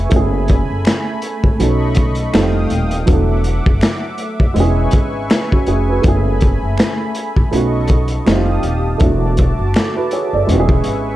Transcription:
Already playing: G#3 B3 C#4 E4 G#4 B4 E5 G#5 C#6
0.10 F#1 A3 B3 C#4 G#5 B5, kick, closed hi-hat
0.14 E4 G#4
0.48 kick, closed hi-hat
0.70 F#1
0.85 finger snap, snare, closed hi-hat
0.87 finger snap
1.22 closed hi-hat
1.44 G#1, kick
1.59 B1 F#3 B3 C#4 D#4 A4 D#5 B5 C#6, closed hi-hat
1.95 kick, closed hi-hat
2.15 closed hi-hat
2.33 F1 G3 C4 D#4 F4 A4 F5 G5 D#6, finger snap, snare, closed hi-hat
2.70 D#1, closed hi-hat
2.91 closed hi-hat
3.06 E1 F#3 B3 D4 E5 F#5 D6, kick, closed hi-hat
3.10 E4 A4
3.44 closed hi-hat
3.66 F#1, kick
3.81 finger snap, snare, closed hi-hat
3.83 finger snap
4.18 closed hi-hat
4.40 F#1, kick
4.54 E1 G#3 B3 C#4 B4 G#5 C#6, closed hi-hat
4.59 D4 G#4
4.65 E4
4.91 G#1, kick, closed hi-hat
5.30 finger snap, snare, closed hi-hat
5.52 C#4 F#4, kick
5.67 F1 C#4 G#4, closed hi-hat
5.90 F#4 B4
6.02 F#1 A3 B3 C#4 B5, kick, closed hi-hat
6.07 E4 G#4
6.41 kick, closed hi-hat
6.63 F#1
6.78 finger snap, snare, closed hi-hat
6.80 finger snap
7.15 closed hi-hat
7.36 G#1, kick
7.51 B1 A3 B3 C#4 D#4 F#4 A4 D#5 C#6, closed hi-hat
7.88 kick, closed hi-hat
8.08 closed hi-hat
8.26 F1 G3 A3 C4 D#4 E4 G4 F5 A5 D#6, finger snap, snare, closed hi-hat
8.35 F4
8.63 D#1, closed hi-hat
8.98 E1 A3 B3 D4 F#4 E5 A5 D6, kick, closed hi-hat
9.03 E4 F#4
9.37 kick, closed hi-hat
9.59 F#1
9.74 E4 A4, finger snap, snare, closed hi-hat
9.77 finger snap
9.97 F#4 B4
10.11 G#4 C#5, closed hi-hat
10.33 F#1 A4 D5
10.47 E1 G#3 B3 C#4 B4 G#5 C#6, closed hi-hat
10.52 E4 G4
10.60 G#4
10.69 kick
10.84 G#1, closed hi-hat

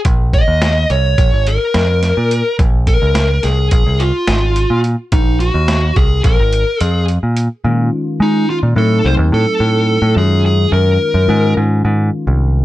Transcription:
0.05 A#1, kick, closed hi-hat
0.33 D#5, kick, closed hi-hat
0.48 D#2
0.62 snare, closed hi-hat
0.90 C2 C#5, closed hi-hat
1.18 A#1, kick, closed hi-hat
1.33 G#1
1.47 A#4, closed hi-hat
1.74 F2, snare, closed hi-hat
2.03 snare, closed hi-hat
2.17 A#2
2.31 closed hi-hat
2.59 A#1, kick, closed hi-hat
2.87 A#4, kick, closed hi-hat
3.02 C#2
3.15 snare, closed hi-hat
3.43 C2 G#4, snare, closed hi-hat
3.71 A#1, kick, closed hi-hat
3.86 C2
4.00 F4, closed hi-hat
4.28 G#1, snare, closed hi-hat
4.56 closed hi-hat
4.70 A#2
4.84 closed hi-hat
5.12 A#1 D#4, kick, closed hi-hat
5.40 F#4, closed hi-hat
5.54 D#2
5.68 snare, closed hi-hat
5.96 C2 G#4, kick, closed hi-hat
6.24 A#1 A#4, kick, closed hi-hat
6.39 G#1
6.53 closed hi-hat
6.81 F2 G#4, closed hi-hat
7.08 closed hi-hat
7.23 A#2
7.37 closed hi-hat
7.64 A#2 D#3 G#3 C#4 F4
8.20 G#3 D#4
8.50 F4
8.63 A#2
8.76 A2 F#3 A3 C4 D#4 A4
9.05 C2 C5
9.19 D#2
9.32 A2 A4
9.60 A2
10.02 A2
10.15 F#2 D#3 G#3 C#4 F4 G#4
10.46 G#4
10.72 F#2 A#4
11.14 F#2
11.28 G#2 D#3 G#3 C#4 F4
11.57 G#2
11.85 G#2
12.27 C2

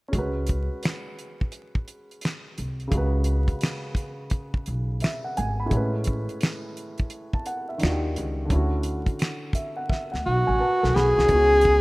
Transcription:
0.08 G#3 C#4
0.13 C#2 F#4, kick, closed hi-hat
0.18 B4
0.47 kick, closed hi-hat
0.83 finger snap, snare, closed hi-hat
1.19 closed hi-hat
1.41 kick
1.52 closed hi-hat
1.75 kick
1.88 closed hi-hat
2.11 closed hi-hat
2.21 finger snap, snare, closed hi-hat
2.58 C2, closed hi-hat
2.80 closed hi-hat
2.88 C#3 G#3
2.92 C#2 F#4, kick, closed hi-hat
2.97 B4
3.24 closed hi-hat
3.48 kick, closed hi-hat
3.61 finger snap, snare, closed hi-hat
3.95 kick, closed hi-hat
4.30 kick, closed hi-hat
4.54 kick
4.66 B1, closed hi-hat
5.00 E5, finger snap, snare, closed hi-hat
5.24 F#5
5.37 G#1 G#5, closed hi-hat
5.60 B5
5.66 A2 G#3
5.71 A1 C#4, kick, closed hi-hat
5.76 B4
6.04 kick, closed hi-hat
6.29 closed hi-hat
6.41 finger snap, snare, closed hi-hat
6.77 closed hi-hat
6.98 kick, closed hi-hat
7.10 closed hi-hat
7.33 A5, kick
7.46 F#5, closed hi-hat
7.69 E5
7.78 D#3 D4 F4, closed hi-hat
7.83 D#2 F#4, finger snap, snare
7.90 G4
8.16 C#2, closed hi-hat
8.45 D3 C#4
8.50 D2 E4, kick, closed hi-hat
8.56 F#4
8.83 closed hi-hat
9.06 kick, closed hi-hat
9.19 finger snap, snare, closed hi-hat
9.53 E5, kick, closed hi-hat
9.77 F#5
9.89 E5, kick, snare
10.12 D2 F#5, snare
10.26 B1 F#4
10.47 A1 G#5
10.60 B4 A5
10.82 B1 A4, snare
10.95 B1 F#4 G#4 B5, snare
11.17 C2 E4, snare
11.25 G#3 C#4, kick, closed hi-hat
11.30 C#2 B3
11.35 F#4
11.61 kick, closed hi-hat

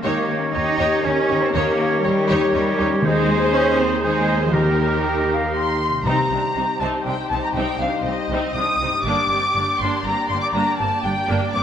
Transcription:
Already playing: A#3 C#4 A#4
0.03 D#2 D#3 A#3 D#4 G4 C#5 D#5
0.20 A#3
0.38 C#4
0.53 D#2 D#4 G4 C#5 D#5
0.71 G4
0.78 D#2 D#4 G4 C#5
0.88 D#4
1.03 D#2 C#4 D#4 G4 A#4 C#5 D#5
1.21 A#3
1.29 D#2 D#4 G4 C#5
1.38 C#4
1.42 C4
1.54 D#2 D#3 A#3 D#4 G4 C#5 D#5
1.70 A#3
1.87 C#4
2.03 D#2 G3 D#4 G4 C#5 D#5
2.21 G4
2.28 D#2 D#4 G4 C#5
2.37 D#4
2.53 D#2 G3 C#4 D#4 G4 C#5 D#5
2.70 A#3
2.78 D#2 D#4 G4 C#5
2.87 C#4
3.02 D#2 D#3 G#3 D#4 G#4 C5 D#5
3.20 C4
3.37 D#4
3.54 C#4 G#4
3.70 C5
3.80 C4
3.87 G#4
4.02 G#3 D#4 G#4 C5 D#5
4.36 D#4
4.44 F3
4.52 D#3 D#4 G4 A#4 D#5
4.87 D#4
5.05 G4 G5
5.22 A#4
5.33 F5
5.39 G4
5.54 D#4 C6
5.73 A#3
5.88 C3 D#4
5.92 C4
5.97 D#4
6.01 C2 C3 G3 G4
6.05 C3 C4 D#4 G4 C5 A#5
6.30 C2 C3 C4 D4
6.56 C2 C3 C4 D#4
6.80 C2 C3 C4 D#4 A5
7.05 C2 C3 C4 D4 G5
7.29 C2 C3 C4 D#4 A5
7.43 A#5
7.53 C2 C3 C4 D#4 G5
7.80 C2 C3 C4 D4 F5
8.03 C2 C3 D#5
8.07 C4 D#4
8.29 C2 C3 C4 D#4
8.54 C2 C3 C4 D4 D#6
8.78 C2 C3
8.83 C4 D#4
8.87 G2
8.92 A#3
8.97 D4
9.01 G1 G4 D5 D6
9.06 G2 A#3 D4 G4 D6
9.29 G1 G2 A#3 C4
9.54 G1 G2 A#3 D4
9.79 G1 G2 A#3 D4 C6
10.04 G1 G2 A#3 C4 A#5
10.29 G1 G2 A#3 D4 C6
10.41 D6
10.52 G1 G2 A#3 D4 A#5
10.78 G1 G2 A#3 C4 A5
11.03 G1 G2 A#3 D4 G5
11.28 G1 G2 A#3 D4
11.53 G1 G2 A#3 C4 D6

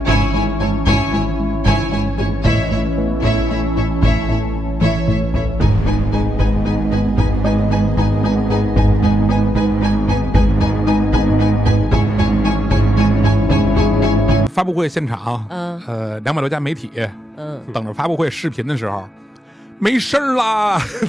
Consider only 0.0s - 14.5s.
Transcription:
Already playing: G#1 E3 G#3 C#4 E4 C#5
0.07 G#1 G#2 C#3 E4 C#5 G#5, taiko
0.34 G#1 G#2 G#3 E4 C#5 G#5
0.60 G#1 G#2 G#3 E4 C#5 G#5 A5
0.86 G#1 G#2 C#3 E4 C#5 G#5, taiko
1.13 G#1 G#2 G#3 E4 C#5 G#5
1.40 G#3
1.65 G#1 G#2 C#3 E4 C#5 G#5, taiko
1.92 G#1 G#2 G#3 E4 C#5 G#5
2.18 G#1 G#2 G#3 E4 C#5 G#5
2.44 A1 A2 A3 C#4 E4 A4 C#5 D#5 E5, taiko
2.71 A1 A2 A3 E4 C#5 E5
2.98 A3 B3 B4
3.24 A1 A2 A3 E4 C#5 E5, taiko
3.50 A1 A2 A3 E4 C#5 E5
3.76 A1 A2 A3 E4 C#5 E5
4.02 A1 A2 A3 E4 C#5 E5, taiko
4.29 A1 A2 A3 E4 A4 C#5 E5
4.56 A3
4.81 A1 A2 A3 E4 C#5 E5, taiko high
5.08 A1 A2 A3 E4 C#5 E5, taiko mid
5.34 A1 A2 A3 E4 C#5 E5, taiko low
5.60 G#1 G#2 D#3 G#3 B3 D#4 G#4 B4 D#5 G#5, taiko, impact
5.86 G#3 D#4 B4 G#5
6.12 G#3 D#4 G#4 B4 G#5
6.39 G#1 G#2 G#3 D#4 B4 G#5, taiko
6.65 G#3 D#4 B4 G#5
6.91 G#2 D#4 B4 G#5
7.17 G#1 G#2 G#3 D#4 B4 G#5, taiko
7.44 G#3 D#4 B4 D#5 G#5
7.70 G#3 D#4 B4 G#5
7.97 G#1 G#2 G#3 D#4 B4 G#5, taiko
8.23 G#3 D#4 B4 G#5
8.50 G#2 D#4 G#4 B4 G#5
8.76 G#1 G#2 G#3 D#4 B4 G#5, taiko
9.02 G#3 D#4 B4 G#5, taiko low-mid
9.29 G#3 D#4 B4 G#5
9.55 G#1 G#2 G#3 D#4 B4 G#5, taiko
9.81 G#3 D#4 B4 G#5
10.08 G#2 D#4 B4 G#5, taiko low-mid
10.34 G#1 G#2 D#3 G#3 B3 D#4 G#4 B4 D#5 G#5, taiko
10.60 G#3 D#4 B4 G#5, taiko low-mid
10.87 G#3 D#4 B4 G#5
11.12 G#1 G#2 G#3 D#4 B4 G#5, taiko
11.39 G#3 D#4 B4 G#5
11.66 G#2 D#4 B4 G#5, taiko low-mid
11.92 G#1 G#2 C#3 E3 C#4 E4 C#5 G#5, taiko
12.18 G#3 E4 C#5 G#5, taiko low-mid
12.44 G#3 E4 C#5 G#5
12.70 G#1 G#2 C#3 E4 C#5 G#5, taiko
12.97 G#3 E4 C#5 G#5
13.23 G#2 E4 C#5 G#5, taiko low-mid
13.50 G#1 G#2 C#3 E4 C#5 G#5, taiko
13.76 G#3 E4 G#4 C#5 G#5, taiko low-mid
14.02 G#3 E4 C#5 G#5
14.28 G#1 G#2 C#3 E4 C#5 G#5, taiko

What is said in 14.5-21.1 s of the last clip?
发布会现场，嗯呃，两百多家媒体嗯等着发布会视频的时候，没声儿啦，